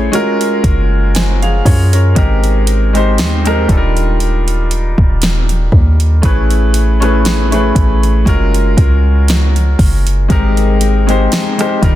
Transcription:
Already playing: A3 C#4 E4 G#4 B4 C5 C#5
0.12 G#3 C#4 F4 F#4 A#4, closed hi-hat
0.41 closed hi-hat
0.64 F#1, kick, closed hi-hat
1.15 C5 G#5, snare, closed hi-hat
1.42 G#4 F5, closed hi-hat
1.65 F#2 F4 C#5, kick, open hi-hat
1.93 C#4 A#4, closed hi-hat
2.15 G#1 G#3 C4 D#4 G4 A#4, kick, closed hi-hat
2.44 closed hi-hat
2.67 closed hi-hat
2.93 G#3 C4 D#4 G4 C5, closed hi-hat
3.18 D#2, snare, closed hi-hat
3.44 G#3 C4 D#4 G4 A#4, cross-stick, closed hi-hat
3.67 D#1 G3 D4 D#4 F4 A4, kick, closed hi-hat
3.77 A#4
3.97 closed hi-hat
4.20 closed hi-hat
4.48 closed hi-hat
4.71 closed hi-hat
4.98 D#1, kick
5.22 snare, closed hi-hat
5.49 closed hi-hat
5.72 D#2, kick
6.00 closed hi-hat
6.22 A1 A3 C#4 E4 G#4 B4, kick, closed hi-hat
6.50 closed hi-hat
6.74 closed hi-hat
7.00 A3 C#4 E4 G#4 B4, cross-stick, closed hi-hat
7.25 snare, closed hi-hat
7.51 A3 C#4 E4 G#4 B4, closed hi-hat
7.75 A1, kick, closed hi-hat
8.03 closed hi-hat
8.25 F#1 G#3 C#4 F4 F#4 A#4, kick, closed hi-hat
8.54 closed hi-hat
8.77 C#2, kick, closed hi-hat
9.28 snare, closed hi-hat
9.56 closed hi-hat
9.79 F#1, kick, open hi-hat
10.07 closed hi-hat
10.28 G#1 G#3 C4 D#4 G4 A#4, kick, closed hi-hat
10.57 closed hi-hat
10.81 C4, closed hi-hat
11.07 G#3 C4 D#4 G4 C5, closed hi-hat
11.32 snare, closed hi-hat
11.58 G#3 C4 D#4 G4 C5, cross-stick, closed hi-hat
11.81 D#1 D#3 G3 D4 D#4 F4 A#4, kick, closed hi-hat

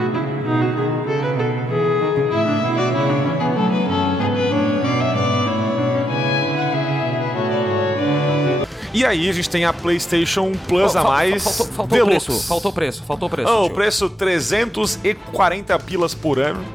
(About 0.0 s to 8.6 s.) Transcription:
Already playing: A2
0.14 C#3 E4
0.45 B2 D#4
0.61 F#4
0.77 D#3 G#4
1.07 C#3 A4
1.23 B4
1.38 B2 A4
1.70 E3 G#4
2.01 D#3
2.17 C#3
2.31 A2 E4 E5
2.47 D4
2.62 B2 E4
2.78 F#4 D5
2.93 C#3 E4 C#5
3.10 D4
3.25 E3 C#4
3.40 B3 G#4
3.56 F#3 A3 A4
3.72 B4
3.88 F#2 C#4 A4
4.19 G#2 B3 G#4
4.36 B4
4.51 A2 D4 C#5
4.83 B2 C#4 D5
5.01 E5
5.15 G#2 B3 D5
5.46 A2 E4 C#5
5.78 B2 D4
5.93 C#4
6.09 C#3 E4 B4 G#5
6.41 D3
6.57 F#5
6.73 C#3 G#4 E5
7.05 B2
7.20 B4
7.36 A2 F#4 A4 C#5
7.51 D5
7.67 G#2 C#5
7.97 D3 D4 B4 D5
8.29 E4
8.44 C#3 F#4
8.60 B2 G#4

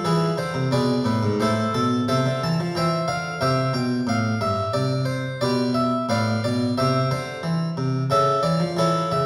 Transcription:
0.05 E3 E4 G#4 B4
0.38 D3 C5
0.54 C3
0.71 B2 G#4 B4 D5
1.04 A2 B4
1.23 G#2
1.40 A2 E4 A4 C5
1.74 B2 A4
2.08 C3 A4 C5 E5
2.26 D3
2.43 E3 A5
2.60 F3
2.75 E3 C5 E5 G5
3.08 D3 F5
3.41 C3 G4 C5 E5
3.73 B2 G5
4.07 A2 F5
4.41 G2 E5
4.73 C3 D5
5.05 C5
5.41 B2 G4 B4 D5
5.74 E5
6.09 A2 B4 D5 F5
6.44 B2 D5
6.78 C3 G4 C5 E5
7.11 D3 C5
7.43 E3
7.77 C3
8.10 C#3 A4 C#5 E5
8.43 E3 D5
8.60 F3
8.77 E3 E4 A4 C#5
9.12 C#3 E5

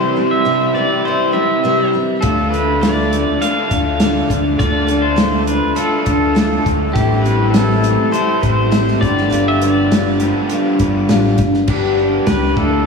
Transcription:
Already playing: C3 E3 G3 C4 E4 B4 C5
0.16 G3 C4 E4 B4
0.31 E5
0.45 C3 E3 G3 C4 E4 B4
0.74 C3 E3 G3 C4 E4 B4 D5
1.05 G3 C4 E4 B4 C5
1.32 G3 C4 E4 B4 E5
1.64 C3 E3 G3 C4 E4 B4
1.93 G3 C4 E4 B4
2.21 D2 D3 A3 D4 F4 A4, kick, closed hi-hat
2.51 F4 A4 B4, closed hi-hat
2.55 D4
2.81 D3 A3 D4 F4 A4 D5, snare, closed hi-hat
3.12 D4 F4 A4, closed hi-hat
3.39 D3 A3 D4 F4 A4 F5, closed hi-hat
3.70 D2 D4 F4 A4, kick, closed hi-hat
4.00 D3 A3 D4 F4 A4, snare, closed hi-hat
4.29 D2 D4 F4 A4, kick, closed hi-hat
4.59 D2 D3 A3 D4 F4 A4 D5, kick, closed hi-hat
4.87 D4 F4 A4, closed hi-hat
5.02 C5
5.16 D3 A3 D4 F4 A4, snare, closed hi-hat
5.46 D4 F4 A4 B4, closed hi-hat
5.75 D3 A3 D4 F4 A4, closed hi-hat
6.06 D2 D4 F4 A4, kick, closed hi-hat
6.35 D3 A3 D4 F4 A4, snare, closed hi-hat
6.63 D2 D4 F4 A4, kick, closed hi-hat
6.93 A1 A2 E3 G3 A3 C4 E4 G4 A4, kick, closed hi-hat
7.22 E4 A4 B4, closed hi-hat
7.26 G3 C4
7.51 A2 E3 G3 C4 A4, snare, closed hi-hat
7.55 E4 A4
7.81 G3 C4 E4 A4, closed hi-hat
8.11 A2 E3 G3 C4 E4 A4 C5, closed hi-hat
8.16 A3
8.40 A1 G3 C4 E4 A4 C5, kick, closed hi-hat
8.71 A2 E3 G3 C4 E4 A4, snare, closed hi-hat
8.88 snare
9.00 G1 G2 D3 F3 G3 B3 D4 F4 G4 B4 D5, kick, closed hi-hat
9.18 snare
9.30 G1 G3 D4 F4 B4, closed hi-hat
9.48 E5
9.61 D4 F4 B4 D5, closed hi-hat
9.91 G3 D4 F4 B4, snare, closed hi-hat
10.20 G2 D3 F3 G3 B3 D4 F4 G4 B4, closed hi-hat
10.49 G3 D4 F4, closed hi-hat
10.54 B4
10.79 G1 D4 F4 B4, kick, closed hi-hat
11.09 A1 G3 D4 F4 B4, snare, closed hi-hat
11.38 G1 F4 B4, kick, closed hi-hat
11.43 D4
11.54 snare
11.67 G1 G3 B3 D4 G4 B4 D5 G5 D6, kick, crash
11.98 D4 G4 B4
12.27 C#2 G3 D4 G4 B4, kick, snare, closed hi-hat
12.55 D2 D3 A3 D4 E4 F4 A4 E5 F5, kick

